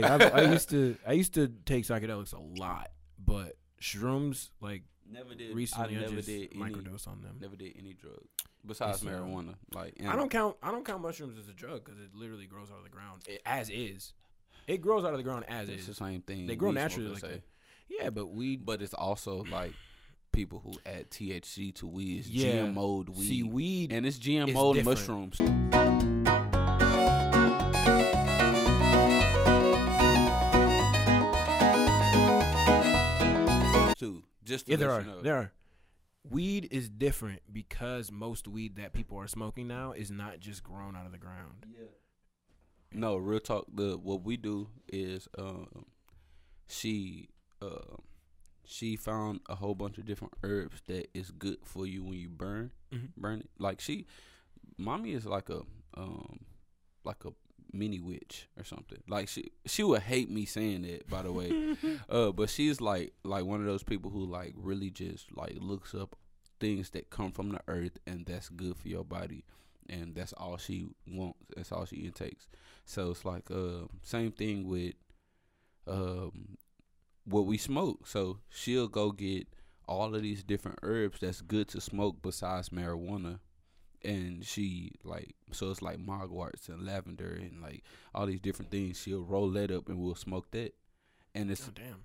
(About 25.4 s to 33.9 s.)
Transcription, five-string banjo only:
X:1
M:4/4
L:1/8
Q:"Swing" 1/4=225
K:B
V:1 name="Five-string banjo"
z2 [B,DF] z3 [B,DF] z | C F C F C F C F | F F F F F C F F | B, D B, F B, B B, F |
B, F B, D B, F B F | B, G B, D B, D G B | D G D B G B, B G | B,2 B, E B, G B G |]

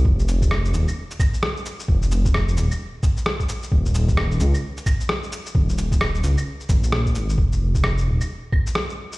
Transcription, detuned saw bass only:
X:1
M:4/4
L:1/16
Q:"Swing 16ths" 1/4=131
K:Ebmix
V:1 name="Detuned saw bass" clef=bass
F,,,2 F,,,4 E,,, z8 z | F,,,2 F,,,4 E,,, z8 z | E,,,2 E,,,4 D,, z8 z | E,,,2 E,,,4 D,, z3 B,,,4 A,,,2 |
F,,,2 F,,,4 E,,, z8 z |]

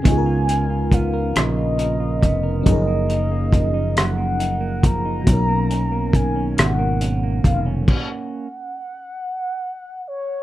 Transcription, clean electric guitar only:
X:1
M:6/8
L:1/16
Q:3/8=46
K:Blyd
V:1 name="Clean electric guitar"
C, E A E B, A C, E A E B, A | F,, A, D A, E, D F,, A, D A, E, D | B,, A, C A, D, C B,, A, C A, D, C | z12 |]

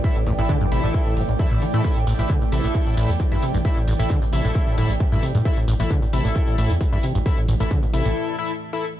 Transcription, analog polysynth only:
X:1
M:4/4
L:1/16
Q:1/4=133
K:Cmix
V:1 name="Analog polysynth"
[EAe] z2 [EAe] z2 [EAe]4 z2 [EAe] [EAe] z [EAe] | [EAe] z2 [EAe] z2 [EAe]4 [EAe] z2 [EAe] z2 | [EAe] z2 [EAe] z2 [EAe]4 [EAe] z2 [EAe] z2 | [EAe] z2 [EAe] z2 [EAe]4 [EAe] z2 [EAe] z2 |
[EAe] z2 [EAe] z2 [EAe]4 [EAe] z2 [EAe] z2 |]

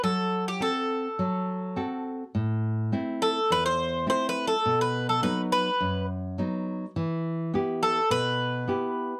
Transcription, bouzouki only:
X:1
M:4/4
L:1/16
Q:1/4=104
K:Em
V:1 name="Bouzouki"
A3 G A8- A2 z2 | z6 A2 B c3 (3c2 B2 A2- | A B2 A B z B4 z6 | z6 A2 B8 |]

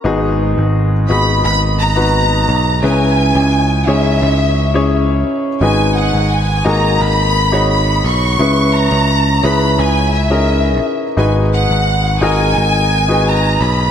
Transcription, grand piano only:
X:1
M:4/4
L:1/16
Q:1/4=86
K:G#m
V:1 name="Grand piano"
[B,DFG]4- [B,DFG] z [B,DFG]4 z [B,DFB]4 z | [CEGB]4- [CEGB] z [CDEGc]4 z [CEGc]4 z | [DFGB]4- [DFGB] z [A,DFG]4 z [DFGc]4 z | [CEGB]4- [CEGB] z [CEGB]4 z [CDEGA]4 z |
[DFGB]4- [DFGB] z [DFGA]4 z [DFGB]4 z |]
V:2 name="Grand piano" clef=bass
G,,6 z8 z2 | C,6 z8 z2 | G,,6 z8 z2 | C,6 z8 z2 |
G,,6 z8 z2 |]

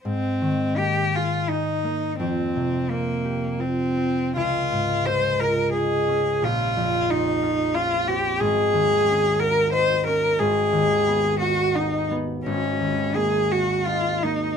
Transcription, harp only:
X:1
M:3/4
L:1/8
Q:1/4=87
K:Ab
V:1 name="Harp"
A,, E, B, A E B, | F,, C, C G F C | D,, A,, D F E D | B,,, F,, C F D C |
[K:Abmix] A,,, E,, D G E D | A,,, E,, _C G E C | A,,, E,, B, G E B, |]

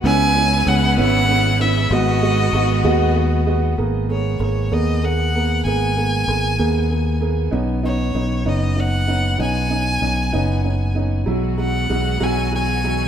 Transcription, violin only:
X:1
M:6/8
L:1/8
Q:3/8=64
K:G#m
V:1 name="Violin"
g2 f f2 e | d4 z2 | z c c d f2 | g4- g z |
z c2 d f2 | g4- g z | z f2 g g2 |]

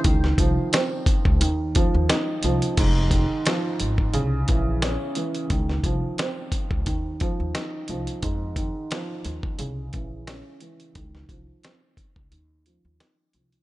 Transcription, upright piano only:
X:1
M:4/4
L:1/8
Q:"Swing 16ths" 1/4=88
K:Fm
V:1 name="Upright piano" clef=bass
E, F, C2 E, F, E F, | A,, E, F,2 D, =E, D E, | E, F, C2 E, F, E F, | A,, E, F,2 D, =E, D E, |
E, F, C2 E, F, E F, |]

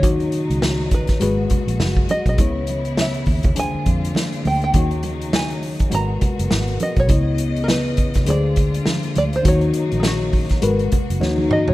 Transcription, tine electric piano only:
X:1
M:4/4
L:1/8
Q:"Swing 16ths" 1/4=102
K:G#m
V:1 name="Tine electric piano"
[D,DFc]4 [G,FGB]4 | [C,B,Ec]4 [=D,=DG^B]4 | [D,DFc]4 [G,FAB]4 | [C,B,Ed]4 [=D,=DG^B]4 |
[D,DFc]4 [G,FAB]2 [D,DFc]2 |]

